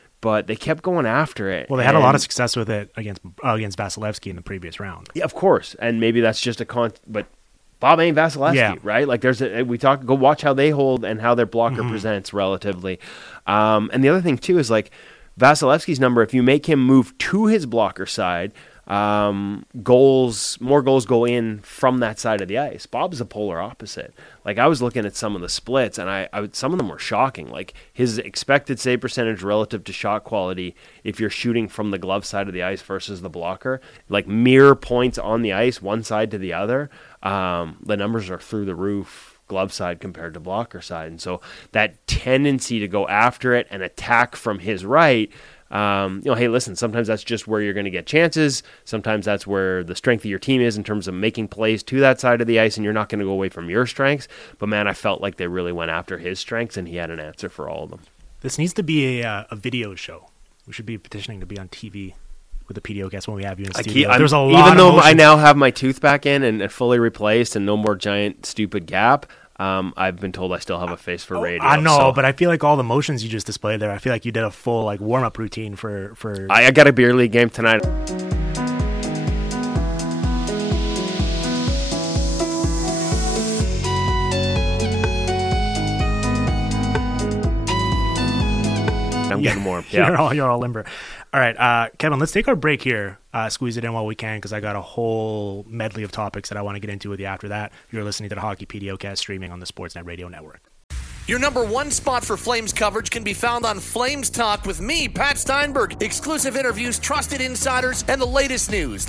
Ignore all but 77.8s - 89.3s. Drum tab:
CC |----------------|----------------|----------------|x---------------|
HH |x-xxx-xxx-xxx-xx|x-xxx-xxx-xxx-xx|x-xxx-xxx-xxx-xx|x-xxx-xxx-xxx-xx|
SD |----------------|----------------|----------------|------------r---|
BD |o---o---o---o---|o---o---o---o---|o---o---o---o---|o---o---o---o---|

CC |----------------|----------------|
HH |x-xxx-xxx-xxx-xx|x-xxx-xxx-xxx-xx|
SD |------------r---|------------r---|
BD |o---o---o---o---|o---o---o---o---|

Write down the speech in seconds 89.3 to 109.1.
I'm getting warm. you're Yeah. all you're all limber. All right, uh, Kevin, let's take our break here. Uh, squeeze it in while we can because I got a whole medley of topics that I want to get into with you after that. You're listening to the Hockey PDOcast streaming on the Sportsnet Radio Network. Your number one spot for Flames coverage can be found on Flames Talk with me, Pat Steinberg. Exclusive interviews, trusted insiders, and the latest news.